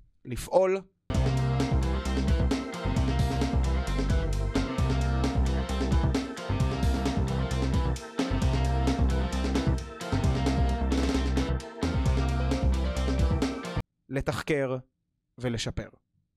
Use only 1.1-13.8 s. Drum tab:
RD |x---x---x---x---x---x---x---x---|x-------x---x---x---x---x---x---|x---x---x---x---x---x---x---x---|x-------x---x---x---x---x---x---|
HH |--------------------------------|----o---------------------------|--------------------------------|----o---------------------------|
SD |--o-----o---------o-----o-------|--o---o-o---------o---------o---|--o-----o---------o-----o-------|--o---o-o---------o---------o---|
BD |o---------o---------o-o---------|o---o-----o---------o-----------|o---------o---------o-o---------|o---o-----o---------o-----------|

RD |x---x---x---x---x---x---x---x---|x---x---x---xxxxx---x---x---x---|x---x---x---x---x---x---x---x---|
HH |--------------------------------|--------------------------------|--------------------------------|
SD |--o-----o---------o-o---------o-|--o-o-------ooooo-o-o-------o---|--o-----o---------o-----o-------|
BD |o---------o-----------o---------|o-----o-----------------------o-|o---------o---------o-o---------|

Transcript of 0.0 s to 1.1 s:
לפעול,